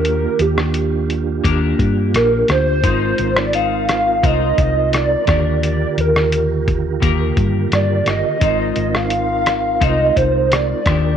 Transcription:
<<
  \new Staff \with { instrumentName = "Soft synth lead" } { \time 4/4 \key aes \lydian \tempo 4 = 86 bes'8 g'4 r4. bes'8 c''8~ | c''8. d''16 f''4 ees''4 d''4 | d''8 bes'4 r4. d''8 ees''8~ | ees''8. f''4~ f''16 ees''8 c''8 d''4 | }
  \new Staff \with { instrumentName = "Tonewheel organ" } { \time 4/4 \key aes \lydian <bes d' f' g'>1 | <c' ees' f' bes'>2.~ <c' ees' f' bes'>8 <d f' g' bes'>8~ | <d f' g' bes'>1 | <c' ees' f' bes'>2.~ <c' ees' f' bes'>8 <d' f' bes' g''>8 | }
  \new Staff \with { instrumentName = "Clean electric guitar" } { \time 4/4 \key aes \lydian <ees bes d' g' bes'>2 <bes d' g' bes'>2 | <aes ees' f' c''>4 <aes ees' f' c''>4 <aes ees' f' c''>4. <ees bes d' g' bes'>8~ | <ees bes d' g' bes'>2 <ees bes g' bes'>2 | <aes ees' f' c''>2 <aes ees' f' c''>4. <ees bes d' g' bes'>8 | }
  \new Staff \with { instrumentName = "Fingered electric bass" } { \clef bass \time 4/4 \key aes \lydian ees,8 ees,4. ees,8 g,8 bes,,8 d,8 | aes,,8 aes,,4. c,8 c,4 ees,8~ | ees,8 ees,4. ees,8 g,8 g,8 g,,16 r16 | aes,,8 aes,,4. c,8 c,4 ees,8 | }
  \new DrumStaff \with { instrumentName = "Drums" } \drummode { \time 4/4 hh8 hh16 ss16 hh8 hh8 <hh bd>8 <hh bd>8 <hh ss>8 <hh ss>8 | <hh bd>8 hh16 ss16 hh8 <hh ss>8 <hh bd>8 <hh bd>8 <hh ss>8 <hh bd ss>8 | hh8 hh16 ss16 hh8 <hh bd>8 <hh bd>8 <hh bd>8 <hh ss>8 <hh ss>8 | <hh bd>8 hh16 ss16 hh8 <hh ss>8 <hh bd>8 <hh bd>8 <hh ss>8 <hh bd ss>8 | }
>>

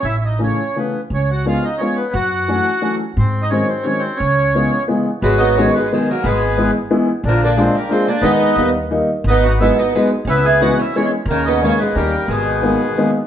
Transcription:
<<
  \new Staff \with { instrumentName = "Accordion" } { \time 3/4 \key cis \minor \tempo 4 = 177 e'16. e'32 dis'8 cis'4 b8. r16 | cis'8 fis'8 eis'8 dis'8 cis'8 b8 | fis'2~ fis'8 r8 | bis8. dis'16 cis'8 bis8 cis'8 bis8 |
cis'2 r4 | \key gis \minor b8 dis'8 cis'8 b8 gis8 ais8 | b4. r4. | ais8 d'8 bis8 ais8 bis8 d'8 |
dis'4. r4. | dis'8 fis'8 e'8 dis'8 b8 r8 | e'8 gis'8 fis'8 e'8 cis'8 r8 | ais8 dis'8 cis'8 b8 ais4 |
gis2~ gis8 r8 | }
  \new Staff \with { instrumentName = "Accordion" } { \clef bass \time 3/4 \key cis \minor r2. | r2. | r2. | r2. |
r2. | \key gis \minor fis4. r4. | gis4. r4. | d4. r4. |
b4. r4. | b4. r4. | b4. r4. | cis4. r8 g4 |
b,2~ b,8 r8 | }
  \new Staff \with { instrumentName = "Oud" } { \clef bass \time 3/4 \key cis \minor r2. | r2. | r2. | r2. |
r2. | \key gis \minor gis8 b8 gis8 gis8 dis8 fis8 | gis4. r4. | eis8 ais8 gis8 g8 gis8 ais8 |
b4. r4. | b8 dis'8 b8 b8 gis8 r8 | cis'8 e'8 cis'8 cis'8 gis8 r8 | dis8 b8 ais8 gis8 g4 |
dis2~ dis8 r8 | }
  \new Staff \with { instrumentName = "Upright piano" } { \clef bass \time 3/4 \key cis \minor r4 <cis e a cis'>8 r8 <cis e a cis'>8 r8 | r4 <eis gis b cis'>8 r8 <eis gis b cis'>8 r8 | r4 <e fis a cis'>8 r8 <e fis a cis'>8 r8 | r4 <dis fis gis bis>8 r8 <dis fis gis bis>8 r8 |
r4 <cis e gis b>8 r8 <cis e gis b>8 r8 | \key gis \minor r4 <dis fis gis b>8 r8 <dis fis gis b>8 r8 | r4 <e gis b e'>8 r8 <e gis b e'>8 r8 | r4 <eis gis ais d'>8 r8 <eis gis ais d'>8 r8 |
<dis gis b dis'>4 <dis g ais dis'>8 r8 <dis g ais dis'>8 r8 | r4 <fis gis b dis'>8 r8 <fis gis b dis'>8 r8 | r4 <e gis b cis'>8 r8 <e gis b cis'>8 r8 | r4 <dis gis ais cis'>8 r8 <dis g ais cis'>8 r8 |
r4 <dis gis ais b>8 r8 <dis gis ais b>8 r8 | }
  \new Staff \with { instrumentName = "Upright bass" } { \clef bass \time 3/4 \key cis \minor a,,2 r4 | cis,2 r4 | fis,2 r4 | gis,2 r4 |
cis,2 r4 | \key gis \minor gis,,2 r4 | gis,,2 r4 | ais,,2 r4 |
dis,4 dis,2 | gis,,2 r4 | cis,2 r4 | dis,2 dis,4 |
gis,,2 r4 | }
>>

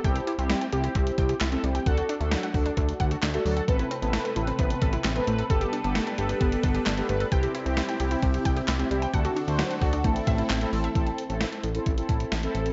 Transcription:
<<
  \new Staff \with { instrumentName = "Analog polysynth" } { \time 4/4 \key a \dorian \tempo 4 = 132 <c' e' g'>8 r16 <c' e' g'>8 r16 <c' e' g'>4. r16 <c' e' a'>16 <c' e' g'>8 | <d' fis' a'>8 r16 <d' fis' a'>8 r16 <d' fis' a'>4. r16 <d' fis' a'>16 <d' fis' a'>8 | <c' a' b'>8 r16 <c' a' b'>8 r16 <c' a' b'>4. r16 <c' a' b'>16 <c' a' b'>8 | <b g' a'>8 r16 <b g' a'>8 r16 <b g' a'>4. r16 <b g' a'>16 <b g' b'>8 |
<c' e' g'>8 r16 <c' e' g'>8 r16 <c' e' g'>4. r16 <c' e' g'>16 <c' e' g'>8 | <d' fis' a'>8 r16 <d' fis' c''>8 r16 <d' fis' a'>8 <c' e' a'>4 r16 <c' e' a'>16 <c' e' a'>8 | <c' e' a'>8 r16 <c' e' a'>8. r16 <c' e' a'>8 <c' e' a'>8. r16 <c' e' a'>8 r16 | }
  \new Staff \with { instrumentName = "Synth arpeggio sound" } { \time 4/4 \key a \dorian g''16 g'16 e'16 c'16 g16 g''16 g'16 e'16 c'16 r16 g''16 g'16 e'16 c'16 g16 g''16 | fis''16 fis'16 d'16 a16 fis16 fis''16 fis'16 d'16 a16 r16 fis''16 fis'16 d'16 a16 fis16 fis''16 | a'16 e'16 c'16 b16 a16 a'16 e'16 c'16 b16 r16 a'16 e'16 c'16 b16 a16 a'16 | a'16 g'16 d'16 b16 a16 a'16 g'16 d'16 b16 r16 a'16 g'16 d'16 b16 a16 a'16 |
g''16 g'16 e'16 c'16 g16 g''16 g'16 e'16 c'16 r16 g''16 g'16 e'16 c'16 g16 g''16 | fis''16 fis'16 d'16 a16 fis16 fis''16 fis'16 d'16 a16 r16 e''16 e'16 c'16 a16 e16 e''16 | r1 | }
  \new Staff \with { instrumentName = "Analog synth pad" } { \time 4/4 \key a \dorian r1 | r1 | <c a b'>1 | <g d' a' b'>1 |
<c c' e' g'>1 | <d d' fis' a'>2 <a c' e'>2 | r1 | }
  \new Staff \with { instrumentName = "Analog synth bass" } { \clef bass \time 4/4 \key a \dorian c,8 r16 c,8 r16 c,8 c,8 c,8 c,8 c,8 | d,8 r16 d,8 r16 d,8 d,8 d,8 d,8 d,8 | a,,8 r16 a,,8 r16 a,,8 a,,8 a,,8 a,,8 a,,8 | g,,8 r16 g,,8 r16 g,,8 g,,8 g,,8 g,,8 g,,8 |
c,8 r16 c,8 r16 c,8 c,8 c,8 c,8 c,8 | d,8 r16 d,8 r16 d,8 a,,8 a,,8 a,,8 a,,8 | a,,8 r16 a,,8 r16 a,,8 a,,8 a,,8 a,,8 a,,8 | }
  \new DrumStaff \with { instrumentName = "Drums" } \drummode { \time 4/4 <hh bd>16 hh16 hh16 hh16 <hh sn>16 hh16 hh16 hh16 <hh bd>16 hh16 <hh bd>16 hh16 <hc hh sn>16 hh16 hh16 hh16 | <hh bd>16 hh16 hh16 hh16 <hh sn>16 hh16 <hho bd>16 hh16 <hh bd>16 hh16 <hh bd>16 hh16 <hc hh sn>16 hh16 hho16 hh16 | <hh bd>16 hh16 hh16 hh16 <hh sn>16 hh16 hh16 hh16 <hh bd>16 hh16 <hh bd>16 hh16 <hc hh sn>16 hh16 hh16 hh16 | <hh bd>16 hh16 hh16 hh16 <hh sn>16 hh16 hh16 hh16 <hh bd>16 hh16 <hh bd>16 hh16 <hc hh sn>16 hh16 hh16 hh16 |
<hh bd>16 hh16 hh16 hh16 <hh sn>16 hh16 hh16 hh16 <hh bd>16 hh16 <hh bd>16 hh16 <hc hh sn>16 hh16 hh16 hh16 | <hh bd>16 hh16 hh16 hh16 <hh sn>16 hh16 <hho bd>16 hh16 <hh bd>16 hh16 <hh bd>16 hh16 <hc hh sn>16 hh16 hho16 hh16 | <hh bd>16 hh16 hh16 hh16 <hh sn>16 hh16 hh16 hh16 <hh bd>16 hh16 <hh bd>16 hh16 <hh sn>16 hh16 hh16 hh16 | }
>>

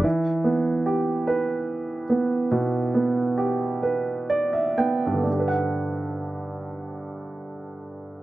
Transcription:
\new Staff \with { instrumentName = "Upright piano" } { \time 6/8 \key e \minor \tempo 4. = 44 << { r2. | r2 d''16 e''16 g''8 | r2. | } \\ { e8 b8 g'8 b'4 b8 | b,8 b8 g'8 b'4 b8 | <g, d d' g' b' fis''>2. | } >> }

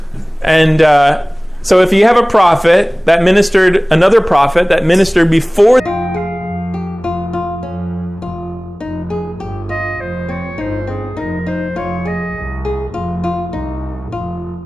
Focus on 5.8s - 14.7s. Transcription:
<<
  \new Staff \with { instrumentName = "Clarinet" } { \time 5/4 \key f \minor \tempo 4 = 102 g''8 f''4 r2. r8 | r4. ees''8 c''8 des''8 c''8 aes'8 bes'8 c''8 | des''8 ees''4 r2. r8 | }
  \new Staff \with { instrumentName = "Nylon-string guitar" } { \time 5/4 \key f \minor f'8 aes'4 g'8 f'8 f'8 des'4 f'4 | ees'8 aes'8 g'8 f'4 c'8 ees'8 c'8 ees'8 ees'8 | f'8 aes'4 aes'8 f'8 f'8 ees'4 f'4 | }
  \new Staff \with { instrumentName = "Double bass" } { \clef bass \time 5/4 \key f \minor f,,4 f,4 f,,4 f,4 f,,4 | f,,4 g,,4 f,,4 g,,4 f,,4 | f,,4 c,4 f,,4 c,4 f,,4 | }
>>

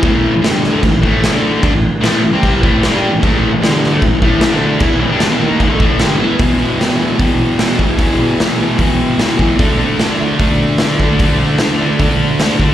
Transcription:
<<
  \new Staff \with { instrumentName = "Distorted electric guitar" } { \clef bass \time 4/4 \key e \minor \tempo 4 = 150 <a, e a>8. <a, e>16 <g, d g>8. <d a>16 <a, e>16 <a, e>16 <a, e a>8. <d a d'>8. | <g d'>16 <a, e>8 r16 <a, e a>8 <a, e>16 <c g c'>8. <a, e a>8. <g d' g'>8 <a, e>16 | <a, e a>8. <a, e>16 <g, d g>8. <d a>16 <a, e>16 <a, e>16 <a, e a>8. <d a d'>8. | <e b e'>8 <a, e>16 <g d'>16 <a, e>16 <e b>16 <dis ais dis'>8 <a, e>16 <d a>16 <a, e a>8 <g, d g>8 <e b e'>8 |
<e, b, e>8 <b, e>8 <e, b, e>8 <b, e>8 <e, b, e>4 <e, b, e>8 <b, e>8 | <e, b, e>8 <b, e>8 <e, b, e>8 <b, e>8 <e, b, e>4 <e, b, e>8 <b, e>8 | <d a d'>8 <a d'>8 <d a d'>8 <a d'>8 <d a d'>4 <d a d'>8 <a d'>8 | <d a d'>8 <a d'>8 <d a d'>8 <a d'>8 <d a d'>4 <d a d'>8 <a d'>8 | }
  \new DrumStaff \with { instrumentName = "Drums" } \drummode { \time 4/4 <cymc bd>4 <cymc sn>8 sn8 <cymc bd>8 bd8 <cymc sn>4 | <cymc bd>4 <cymc sn>4 <cymc bd>8 bd8 <cymc sn>4 | <cymc bd>4 <cymc sn>8 sn8 <cymc bd>8 bd8 <cymc sn>4 | <cymc bd>4 <cymc sn>4 <cymc bd>8 bd8 <cymc sn>4 |
<hho bd>4 <hho sn>4 <hho bd>4 <hho sn>8 bd8 | <hho bd>4 <hho sn>4 <hho bd>4 <hho sn>8 bd8 | <hho bd>4 <hho sn>4 <hho bd>4 <hho sn>8 bd8 | <hho bd>4 <hho sn>4 <hho bd>4 <hho sn>8 bd8 | }
>>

